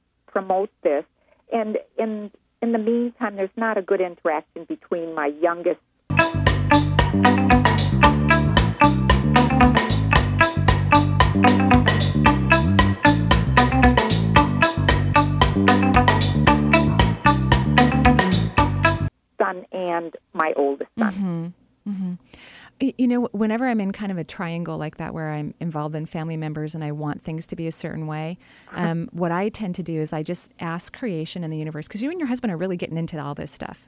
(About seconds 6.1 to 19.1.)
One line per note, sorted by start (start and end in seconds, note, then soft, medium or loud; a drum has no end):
6.19 6.37 E4 medium
6.19 closed hi-hat medium
6.34 6.69 G1 medium
6.46 kick medium
6.46 cross-stick medium
6.71 7.09 G1 medium
6.71 6.89 D4 medium
6.71 closed hi-hat soft
6.99 kick medium
6.99 cross-stick medium
7.13 7.48 G2 medium
7.25 7.34 B3 medium
7.25 cross-stick medium
7.25 closed hi-hat soft
7.38 7.47 C4 medium
7.50 7.88 G1 medium
7.50 7.60 B3 medium
7.50 kick medium
7.65 7.83 A3 medium
7.65 cross-stick medium
7.78 closed hi-hat medium
7.92 8.03 C2 medium
8.03 8.47 D2 loud
8.03 8.21 D4 medium
8.03 kick medium
8.03 cross-stick medium
8.30 8.48 E4 medium
8.30 closed hi-hat medium
8.45 8.68 A1 medium
8.57 kick medium
8.57 cross-stick medium
8.81 9.19 C2 medium
8.81 9.00 D4 medium
8.81 closed hi-hat soft
9.10 kick medium
9.10 cross-stick medium
9.24 9.47 D2 medium
9.36 9.45 B3 medium
9.36 cross-stick medium
9.36 closed hi-hat soft
9.50 9.74 D2 medium
9.50 9.59 C4 medium
9.61 9.71 B3 medium
9.61 kick medium
9.75 9.93 A3 medium
9.75 cross-stick medium
9.90 10.16 G#1 medium
9.90 closed hi-hat medium
10.13 10.39 G1 medium
10.13 muted clean electric guitar stroke medium
10.13 kick medium
10.13 cross-stick medium
10.41 10.59 E4 medium
10.41 closed hi-hat soft
10.57 10.91 G1 medium
10.68 kick medium
10.68 cross-stick medium
10.92 11.30 G1 medium
10.92 11.11 D4 medium
10.92 closed hi-hat soft
11.20 kick medium
11.20 cross-stick medium
11.35 11.69 G2 medium
11.44 11.54 B3 medium
11.44 cross-stick medium
11.44 closed hi-hat soft
11.60 11.68 C4 medium
11.71 12.09 G1 medium
11.71 11.81 B3 medium
11.71 kick medium
11.86 12.04 A3 medium
11.86 cross-stick medium
12.00 closed hi-hat medium
12.15 12.25 D2 medium
12.26 12.68 C2 loud
12.26 12.43 D4 medium
12.26 kick medium
12.26 cross-stick medium
12.52 12.69 E4 medium
12.52 closed hi-hat soft
12.68 12.90 G2 medium
12.79 kick medium
12.79 cross-stick medium
13.05 13.41 A1 medium
13.05 13.22 D4 medium
13.05 closed hi-hat medium
13.31 kick medium
13.31 cross-stick medium
13.47 13.69 C2 medium
13.57 13.67 B3 medium
13.57 cross-stick medium
13.57 closed hi-hat medium
13.72 13.96 C2 medium
13.72 13.80 C4 medium
13.83 13.93 B3 medium
13.83 kick medium
13.97 14.16 A3 medium
13.97 cross-stick medium
14.10 14.38 A1 medium
14.10 closed hi-hat medium
14.36 14.60 G1 loud
14.36 14.54 D4 medium
14.36 kick medium
14.36 cross-stick medium
14.62 14.80 E4 medium
14.62 closed hi-hat soft
14.77 15.12 G1 medium
14.89 kick medium
14.89 cross-stick medium
15.15 15.51 G1 medium
15.15 15.33 D4 medium
15.15 closed hi-hat soft
15.41 kick medium
15.41 cross-stick medium
15.56 15.90 G2 medium
15.68 15.77 B3 medium
15.68 cross-stick medium
15.68 closed hi-hat medium
15.83 15.91 C4 medium
15.94 16.30 G1 loud
15.94 16.05 B3 medium
15.94 kick medium
16.08 16.27 A3 medium
16.08 cross-stick medium
16.21 closed hi-hat medium
16.35 16.46 D2 medium
16.47 16.89 D2 loud
16.47 16.65 D4 medium
16.47 kick medium
16.47 cross-stick medium
16.73 16.91 E4 medium
16.73 closed hi-hat soft
16.87 17.11 A1 medium
16.99 kick medium
16.99 cross-stick medium
17.25 17.61 C2 medium
17.25 17.44 D4 medium
17.25 closed hi-hat medium
17.52 kick medium
17.52 cross-stick medium
17.66 17.90 D2 medium
17.78 17.88 B3 medium
17.78 cross-stick medium
17.78 closed hi-hat medium
17.92 18.17 D2 medium
17.92 18.01 C4 medium
18.05 18.15 B3 medium
18.05 kick medium
18.19 18.37 F#3 medium
18.19 cross-stick medium
18.32 18.45 A1 medium
18.32 closed hi-hat medium
18.58 18.94 G1 medium
18.58 18.76 D4 medium
18.58 kick medium
18.58 cross-stick medium
18.85 19.02 E4 medium
18.85 closed hi-hat soft
19.00 19.08 G1 medium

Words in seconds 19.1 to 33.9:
son and my oldest son. hmm Y- You know, whenever I'm in kind of a triangle like that where I'm involved in family members and I want things to be a certain way, um, what I tend to do is I just ask creation and the universe because you and your husband are really getting into all this stuff.